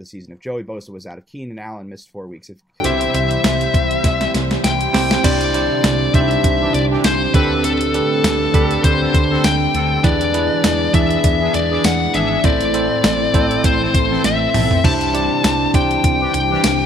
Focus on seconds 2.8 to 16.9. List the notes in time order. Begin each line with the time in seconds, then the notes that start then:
2.84 C2 C3 E3 G3 C4 E4 G4 C5 E5, closed hi-hat
3.01 closed hi-hat
3.14 C2 E5, closed hi-hat
3.31 closed hi-hat
3.44 C2, snare, closed hi-hat
3.61 closed hi-hat
3.74 C2, kick, closed hi-hat
3.91 closed hi-hat
4.04 C2, kick, snare, closed hi-hat
4.21 snare, closed hi-hat
4.34 C2, snare, closed hi-hat
4.51 snare, closed hi-hat
4.64 C2 G5, snare, closed hi-hat
4.81 closed hi-hat
4.93 C2 C4 E4 G4 C5, snare, open hi-hat
5.11 snare, closed hi-hat
5.23 C2 C3 D3 G3 C4 D4 E4 G4 C5 D5, kick, closed hi-hat, crash
5.41 closed hi-hat
5.54 D4 E4 G4 C5, closed hi-hat
5.84 C2, snare, closed hi-hat
6.14 C2 D4 D#4 G4 C5 E5, kick, closed hi-hat
6.21 E4
6.31 closed hi-hat
6.44 C2, kick, closed hi-hat
6.61 E3 D4 G4
6.74 C2 D5, closed hi-hat
6.90 E3 D4 G4
7.04 C2 C5, snare, closed hi-hat
7.34 D2 D3 A3 C4 D4 G4 A4 B4, kick, closed hi-hat
7.64 A4, closed hi-hat
7.81 closed hi-hat
7.94 D4 G4 A4 B4, closed hi-hat
8.24 D2, snare, closed hi-hat, tambourine
8.54 D2 D4 G4 A4 B5, kick, closed hi-hat
8.71 closed hi-hat
8.84 D2 C5, kick, closed hi-hat
9.01 D3 C4 A4
9.14 D2, kick, closed hi-hat
9.30 D3 C4 A4
9.44 D2 G5, snare, closed hi-hat, tambourine
9.74 D2 D3 C4 A4, closed hi-hat
10.03 E2 E3 G#3 B3 D4 E4 G#4 B4 D5, kick, closed hi-hat
10.21 closed hi-hat
10.33 D4 E4 G#4 B4, closed hi-hat
10.64 E2, snare, closed hi-hat, tambourine
10.93 E2 D4 E4 G#4 D5 E5, kick, closed hi-hat
11.10 closed hi-hat
11.24 E2, kick, closed hi-hat
11.41 E3 D4 G#4
11.54 E2 D5, closed hi-hat
11.71 E3 D4 G#4
11.84 E2 F#5, snare, closed hi-hat, tambourine
12.14 G#1 E3 D4 G#4 E5, closed hi-hat
12.44 A1 A2 E3 A3 C4 E4 A4 C5 D5, kick, closed hi-hat
12.61 closed hi-hat
12.74 C4 E4 A4 C5, closed hi-hat
13.04 A1, snare, closed hi-hat, tambourine
13.34 A1 C4 E4 A4 C5, kick, closed hi-hat
13.51 closed hi-hat
13.64 A1 C5, kick, closed hi-hat
13.80 E3 C4 A4
13.94 A1, kick, closed hi-hat
14.11 E3 C4 A4
14.24 A1 E5, snare, closed hi-hat
14.54 B1 E3 C4 A4, mid tom, open hi-hat
14.71 floor tom
14.84 C2 C3 E3 G3 D4 E4 G4 C5 A5, kick, crash
15.01 closed hi-hat
15.14 D4 E4 G4 D5, closed hi-hat
15.44 C2, snare, closed hi-hat, tambourine
15.74 C2 D4 E4 G4 C5 G5, kick, closed hi-hat
15.91 closed hi-hat
16.04 C2, kick, closed hi-hat
16.21 E3 D4 G4
16.34 C2 G5, closed hi-hat
16.51 E3 D4 G4
16.64 C2, snare, closed hi-hat, tambourine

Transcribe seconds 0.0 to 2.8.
season, if Joey Bosa was out, if Keenan Allen missed four weeks, if